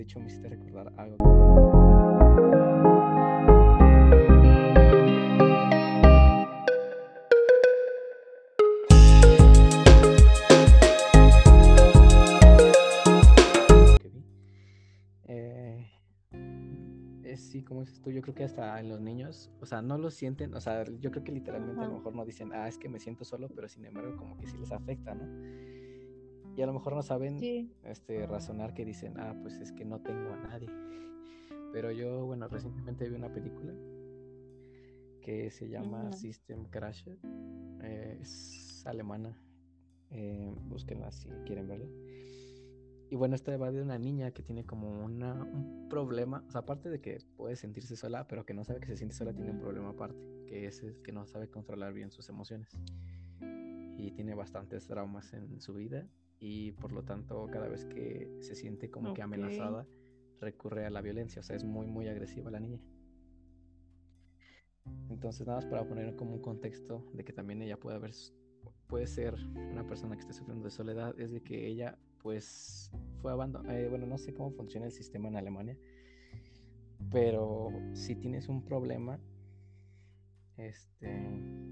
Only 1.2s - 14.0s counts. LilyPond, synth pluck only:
\new Staff \with { instrumentName = "Synth pluck" } { \time 4/4 \key aes \major \tempo 4 = 94 r8 c''16 r8. ees''16 bes'16 c''8. r8. aes'16 r16 | r8 bes'16 r8. c''16 g'16 r8 c''16 r16 ees''16 r16 ees''16 r16 | r8 ces''16 r8. bes'16 ces''16 ces''8. r8. aes'16 r16 | r8 bes'16 r8. c''16 aes'16 r8 c''16 r16 ees''16 r16 ees''16 r16 |
r8 c''16 r8. ees''16 bes'16 c''8. r8. aes'16 r16 | }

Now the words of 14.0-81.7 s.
que vi eh, es sí, como dices tú, yo creo que hasta en los niños, o sea, no lo sienten, o sea, yo creo que literalmente a lo mejor no dicen, ah, es que me siento solo, pero sin embargo como que sí les afecta, ¿no? Y a lo mejor no saben este, razonar que dicen, ah, pues es que no tengo a nadie. Pero yo, bueno, recientemente vi una película que se llama System Crash, eh, es alemana, eh, búsquenla si quieren verla. Y bueno, esta va de una niña que tiene como una, un problema, o sea, aparte de que puede sentirse sola, pero que no sabe que se siente sola, tiene un problema aparte, que es, que no sabe controlar bien sus emociones. Y tiene bastantes traumas en su vida y por lo tanto cada vez que se siente como que amenazada, recurre a la violencia, o sea, es muy, muy agresiva la niña. Entonces, nada más para poner como un contexto de que también ella puede haber, puede ser una persona que esté sufriendo de soledad, es de que ella pues fue abandonado. Eh, bueno, no sé cómo funciona el sistema en Alemania, pero si tienes un problema, este,